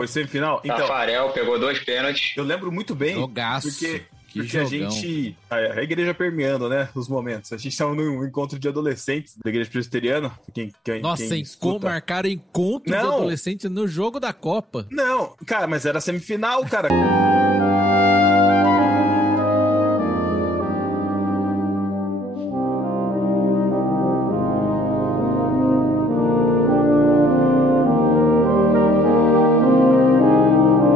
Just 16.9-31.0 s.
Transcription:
16.90 17.04 F2 medium
16.90 17.03 C4 medium
16.90 17.04 G#4 medium
16.90 17.04 G#5 medium
17.02 18.78 G2 medium
17.02 17.60 B3 medium
17.02 17.34 B3 medium
17.02 17.60 G4 medium
17.02 17.60 G5 medium
17.32 17.60 C4 medium
17.60 18.80 B3 medium
17.60 18.19 D4 medium
17.60 18.19 G4 soft
17.60 18.51 F5 medium
18.20 19.40 D4 medium
18.20 18.80 F4 medium
18.50 18.64 G5 medium
18.65 18.80 B5 medium
18.79 19.97 G#2 medium
18.79 19.38 C4 medium
18.79 19.38 D#4 medium
18.79 19.37 G#5 medium
19.37 20.02 C4 medium
19.37 19.52 C4 soft
19.37 19.98 D#4 soft
19.37 19.97 D#5 medium
19.68 20.01 A#3 soft
19.99 20.63 F2 soft
19.99 20.63 G#3 soft
19.99 20.30 A#3 soft
19.99 20.63 D4 soft
19.99 20.63 D5 medium
20.31 20.45 G#3 soft
20.61 22.20 G2 soft
20.61 22.17 G3 soft
20.61 21.19 C4 soft
20.61 21.59 D#4 soft
20.61 22.19 G4 soft
21.25 21.55 C4 soft
21.57 21.71 D#4 soft
21.88 22.19 D4 soft
21.88 22.18 D4 soft
22.20 22.37 B3 soft
22.36 22.52 D4 soft
22.50 24.32 C2 soft
22.50 24.27 G3 soft
22.50 23.10 C4 medium
22.50 26.05 D#4 soft
22.50 22.79 G4 soft
22.82 23.13 F4 soft
23.11 23.70 G3 medium
23.11 23.73 D#4 soft
23.71 23.78 G3 medium
23.71 24.30 G4 soft
23.87 24.00 D#3 soft
24.01 24.15 F3 medium
24.16 24.32 G3 medium
24.30 26.08 G#1 medium
24.30 26.05 C3 soft
24.30 25.22 G#3 medium
24.30 24.60 F4 soft
24.60 24.92 D#4 soft
24.91 25.20 F4 soft
25.20 25.49 A#3 medium
25.20 25.51 F4 soft
25.50 25.78 C4 medium
25.50 26.08 D#4 soft
26.08 27.82 A#1 medium
26.08 27.82 D3 soft
26.08 26.69 A#3 medium
26.08 26.67 D4 medium
26.08 27.83 D4 medium
26.67 27.26 D4 medium
26.67 26.81 G4 medium
26.98 27.87 F4 medium
27.27 27.84 C4 medium
27.85 29.32 D#2 medium
27.85 30.95 D#3 medium
27.85 28.43 A#3 medium
27.85 28.16 G4 medium
27.85 30.95 G4 medium
28.14 28.46 A#4 medium
28.44 29.02 G3 medium
28.44 28.73 C5 medium
28.74 28.87 A#4 medium
29.03 29.61 A#3 medium
29.03 29.16 G#4 medium
29.32 29.46 G4 medium
29.61 30.95 C2 medium
29.61 30.22 C4 medium
29.61 29.93 F4 medium
29.91 30.20 D#4 medium
30.20 30.78 D#4 medium
30.20 30.52 G#4 medium
30.50 30.82 G4 medium
30.79 30.95 D4 medium
30.79 30.95 F4 medium

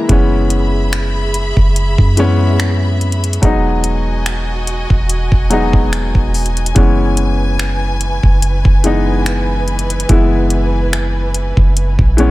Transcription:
0.00 0.09 E3 medium
0.00 0.09 G#3 medium
0.00 0.12 A#3 medium
0.00 0.11 E4 medium
0.09 1.53 F#1 loud
0.09 1.45 E3 medium
0.09 1.46 G#3 medium
0.09 1.46 B3 medium
0.09 1.47 C#4 medium
0.09 3.39 G#4 medium
0.09 3.39 E5 medium
0.09 3.39 B5 medium
0.09 kick loud
0.09 closed hi-hat medium
0.50 closed hi-hat medium
0.93 finger snap loud
0.93 closed hi-hat medium
1.34 closed hi-hat medium
1.57 1.97 F#1 loud
1.57 kick medium
1.76 closed hi-hat medium
1.98 3.39 F#2 medium
1.98 kick medium
2.17 3.20 E3 medium
2.17 3.21 G#3 medium
2.17 3.21 B3 medium
2.17 3.22 C#4 loud
2.17 closed hi-hat medium
2.60 finger snap loud
2.60 closed hi-hat medium
3.01 closed hi-hat soft
3.12 closed hi-hat medium
3.24 closed hi-hat medium
3.33 closed hi-hat medium
3.42 4.86 E1 loud
3.42 4.78 F#3 medium
3.42 4.79 G#3 medium
3.42 4.80 B3 medium
3.42 4.80 D#4 medium
3.42 6.73 F#4 medium
3.42 6.73 D#5 medium
3.42 12.30 G#5 medium
3.42 kick loud
3.42 closed hi-hat medium
3.84 closed hi-hat medium
4.26 finger snap loud
4.26 closed hi-hat medium
4.67 closed hi-hat medium
4.90 5.30 E1 medium
4.90 kick medium
5.09 closed hi-hat medium
5.32 5.72 E1 medium
5.32 kick medium
5.50 6.54 F#3 medium
5.50 6.54 G#3 medium
5.50 6.54 B3 medium
5.50 6.55 D#4 medium
5.50 closed hi-hat medium
5.73 6.13 E1 loud
5.73 kick medium
5.93 finger snap loud
5.93 closed hi-hat medium
6.15 6.73 E1 loud
6.15 kick medium
6.34 closed hi-hat soft
6.34 open hi-hat medium
6.46 closed hi-hat medium
6.57 closed hi-hat medium
6.66 closed hi-hat medium
6.75 8.19 F#1 loud
6.75 8.12 E3 medium
6.75 12.30 E3 medium
6.75 8.12 G#3 medium
6.75 8.13 B3 medium
6.75 8.13 C#4 medium
6.75 12.30 B4 medium
6.75 kick loud
6.75 closed hi-hat medium
7.17 closed hi-hat medium
7.59 finger snap loud
7.59 closed hi-hat medium
8.01 closed hi-hat medium
8.23 8.63 F#1 loud
8.23 kick medium
8.42 closed hi-hat medium
8.65 10.05 F#1 loud
8.65 kick medium
8.84 9.87 E3 medium
8.84 9.88 G#3 medium
8.84 9.88 B3 medium
8.84 9.88 D#4 medium
8.84 closed hi-hat medium
9.26 finger snap loud
9.26 closed hi-hat medium
9.68 closed hi-hat soft
9.79 closed hi-hat medium
9.90 closed hi-hat medium
10.00 closed hi-hat medium
10.09 11.53 F#1 loud
10.09 11.45 E3 medium
10.09 11.46 G#3 medium
10.09 11.46 B3 medium
10.09 11.47 E4 medium
10.09 kick loud
10.09 closed hi-hat medium
10.50 closed hi-hat medium
10.93 finger snap loud
10.93 closed hi-hat medium
11.34 closed hi-hat medium
11.57 11.97 F#1 loud
11.57 kick medium
11.77 closed hi-hat medium
11.99 12.30 A#1 loud
11.99 kick medium
12.17 12.30 E3 medium
12.17 12.30 G#3 medium
12.17 12.30 B3 medium
12.17 12.30 C#4 medium
12.17 closed hi-hat soft

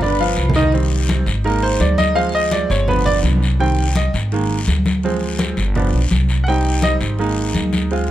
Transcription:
0.00 0.34 G1 loud
0.00 0.17 D3 medium
0.00 0.17 D4 medium
0.00 0.52 B4 medium
0.00 0.17 D5 medium
0.00 0.52 B5 medium
0.00 low conga medium
0.00 long guiro medium
0.20 0.49 F3 medium
0.20 0.49 F4 medium
0.20 0.49 F5 medium
0.36 1.21 C2 medium
0.36 short guiro medium
0.49 low conga loud
0.54 0.70 D#3 medium
0.54 0.70 D#4 medium
0.54 0.70 D#5 loud
0.54 short guiro medium
0.61 low conga medium
0.72 1.24 D#3 medium
0.72 1.24 G3 soft
0.72 1.25 C4 medium
0.72 high conga soft
0.72 long guiro medium
0.92 high conga soft
1.08 high conga loud
1.08 short guiro medium
1.26 1.77 G#1 loud
1.26 high conga soft
1.26 short guiro medium
1.44 2.13 G#3 medium
1.44 2.13 A#3 medium
1.44 2.13 D#4 medium
1.44 1.63 A#4 medium
1.44 high conga soft
1.44 long guiro medium
1.62 1.80 C5 loud
1.62 high conga soft
1.80 2.64 D2 loud
1.80 1.98 D5 medium
1.80 high conga medium
1.80 short guiro medium
1.98 2.16 D#5 loud
1.98 high conga medium
1.98 short guiro medium
2.15 2.84 F3 medium
2.15 2.84 G#3 medium
2.15 2.85 C4 medium
2.15 2.33 F5 loud
2.15 high conga soft
2.15 long guiro medium
2.34 2.52 D#5 loud
2.34 high conga soft
2.51 2.70 D5 medium
2.51 high conga medium
2.51 short guiro medium
2.70 3.20 G1 loud
2.70 2.88 C#5 medium
2.70 high conga soft
2.70 short guiro medium
2.88 3.39 D3 medium
2.88 3.40 F3 soft
2.88 3.40 B3 medium
2.88 3.06 B4 medium
2.88 high conga soft
2.88 low conga medium
2.88 long guiro medium
3.06 3.17 D5 loud
3.06 high conga soft
3.06 low conga medium
3.23 4.08 C2 loud
3.23 high conga medium
3.23 short guiro medium
3.43 short guiro medium
3.59 3.84 D#3 medium
3.59 3.84 G3 soft
3.59 3.84 C4 medium
3.59 3.94 G5 medium
3.59 high conga soft
3.59 long guiro medium
3.78 high conga soft
3.95 4.14 D#5 medium
3.95 high conga medium
3.95 short guiro medium
4.13 4.64 G#1 loud
4.13 high conga soft
4.13 short guiro medium
4.32 4.56 D#3 medium
4.32 4.56 G#3 medium
4.32 4.57 A#3 medium
4.32 high conga soft
4.32 long guiro medium
4.50 high conga soft
4.67 5.52 D2 loud
4.67 high conga medium
4.67 short guiro medium
4.86 high conga medium
4.86 short guiro medium
5.03 5.55 F3 medium
5.03 5.55 G#3 medium
5.03 5.56 C4 medium
5.03 high conga soft
5.03 long guiro medium
5.22 high conga soft
5.39 high conga medium
5.39 short guiro medium
5.57 5.91 G1 loud
5.57 high conga soft
5.57 short guiro medium
5.75 5.99 F3 medium
5.75 5.99 B3 soft
5.75 6.00 D4 medium
5.75 high conga soft
5.75 low conga medium
5.75 long guiro medium
5.93 6.10 B1 medium
5.93 high conga soft
6.11 6.95 C2 medium
6.11 high conga medium
6.11 short guiro medium
6.29 short guiro medium
6.44 7.16 G3 medium
6.44 6.46 F#5 medium
6.44 high conga soft
6.44 long guiro medium
6.48 7.16 C4 soft
6.48 7.17 D#4 medium
6.48 6.81 G5 medium
6.65 high conga soft
6.82 6.94 D#5 medium
6.82 high conga medium
6.82 short guiro medium
7.01 7.51 G#1 loud
7.01 high conga soft
7.01 short guiro medium
7.19 7.87 G#3 medium
7.19 7.88 A#3 medium
7.19 7.88 D#4 medium
7.19 high conga soft
7.19 long guiro medium
7.36 high conga soft
7.54 8.11 D2 medium
7.54 high conga medium
7.54 short guiro medium
7.73 high conga medium
7.73 short guiro medium
7.91 8.11 G#3 medium
7.91 8.11 C4 soft
7.91 8.11 F4 medium
7.91 high conga soft
7.91 long guiro medium

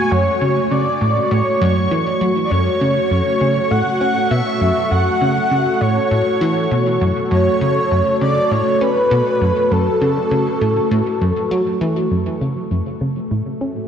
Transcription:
0.00 2.76 G#3 medium
0.00 12.10 A3 medium
0.00 12.11 F#4 medium
0.00 0.13 G#5 loud
0.00 12.12 C#6 medium
0.11 0.29 F#2 medium
0.11 0.73 C#5 loud
0.41 0.59 C#3 medium
0.71 0.89 C#3 medium
0.71 1.33 D5 medium
1.01 1.19 A2 medium
1.31 1.42 A2 medium
1.31 2.21 C#5 medium
1.61 1.88 F#2 loud
1.91 2.09 E3 medium
2.21 2.32 F#3 medium
2.44 2.53 D5 medium
2.51 2.69 F#2 medium
2.51 3.72 C#5 loud
2.72 12.14 A4 medium
2.81 2.99 C#3 medium
3.11 3.22 F#2 medium
3.41 3.59 C#3 medium
3.71 3.82 A2 medium
3.71 4.32 F#5 loud
4.01 4.19 C#4 medium
4.31 4.42 B2 loud
4.31 4.92 E5 loud
4.61 4.72 F#2 medium
4.91 5.09 F#2 medium
4.91 5.82 F#5 loud
5.21 5.39 C#3 medium
5.51 5.69 C#3 medium
5.81 5.99 A2 medium
5.81 7.01 C#5 medium
6.11 6.22 A2 medium
6.41 6.68 E3 loud
6.71 6.98 B2 medium
7.01 7.12 F#2 medium
7.31 7.49 F#2 medium
7.31 8.17 C#5 loud
7.61 7.79 C#3 medium
7.91 8.02 F#2 medium
8.21 8.39 C#3 medium
8.21 8.53 D5 loud
8.51 8.62 A2 medium
8.51 8.83 C#5 loud
8.81 8.99 C#4 medium
8.81 9.73 B4 loud
9.11 9.22 B2 loud
9.41 9.52 F#2 medium
9.71 9.89 F#2 medium
9.71 11.51 A4 medium
10.01 10.19 C#3 medium
10.31 10.49 C#3 medium
10.61 10.79 A2 medium
10.91 11.02 A2 medium
11.21 11.32 F#2 medium
11.51 11.62 F#3 medium
11.81 12.08 E3 medium
12.11 12.29 F#2 medium
12.11 13.87 A3 medium
12.41 12.59 C#3 medium
12.69 12.82 F#2 medium
12.69 13.87 F#4 medium
13.01 13.19 C#3 medium
13.23 13.87 G#4 medium
13.31 13.42 A2 medium
13.61 13.79 C#4 medium

